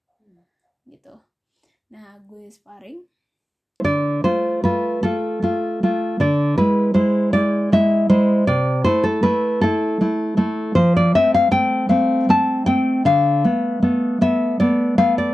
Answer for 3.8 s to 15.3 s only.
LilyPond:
\new Staff \with { instrumentName = "Nylon-string guitar" } { \time 6/8 \key a \minor \tempo 4. = 52 << { d''8 c''8 b'8 a'4. | d''8 b'8 c''8 d''8 e''8 c''8 | d''8 c''16 a'16 b'8 a'4. | c''16 d''16 e''16 f''16 g''8 f''8 a''8 g''8 |
f''4. e''8 d''8 f''16 d''16 | } \\ { d8 <a f'>8 <a f'>8 <a f'>8 <a f'>8 <a f'>8 | d8 <gis e'>8 <gis e'>8 <gis e'>8 <gis e'>8 <gis e'>8 | c8 <a e'>8 <a e'>8 <a e'>8 <a e'>8 <a e'>8 | f8 <a c'>8 <a c'>8 <a c'>8 <a c'>8 <a c'>8 |
d8 <a b>8 <a b>8 <a b>8 <a b>8 <a b>8 | } >> }